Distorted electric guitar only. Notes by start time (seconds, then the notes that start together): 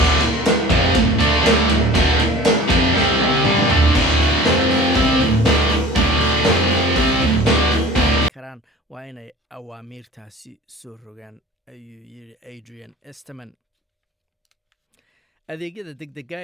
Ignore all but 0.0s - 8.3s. Already playing: D2 A2 D3
0.21 muted distorted electric guitar stroke
0.69 F2 C3 F3
0.95 D2 A2
1.18 D3 A3 D4
1.42 D2 A2 D3
1.69 D2 A2
1.94 D2 A2 D3
2.19 muted distorted electric guitar stroke
2.68 F2 C3 F3
2.93 C3 G3 C4
3.44 G2 D3 G3
3.69 D3 A3 D4
3.94 D2 A2 D3
4.45 F2 C3 F3
4.95 C3 G3 C4
5.21 D2 A2
5.46 D2 A2 D3
5.71 muted distorted electric guitar stroke
5.96 D2 A2 D3
6.46 F2 C3 F3
6.96 C3 G3 C4
7.23 D2 A2
7.46 D2 A2 D3
7.72 muted distorted electric guitar stroke
7.96 D2 A2 D3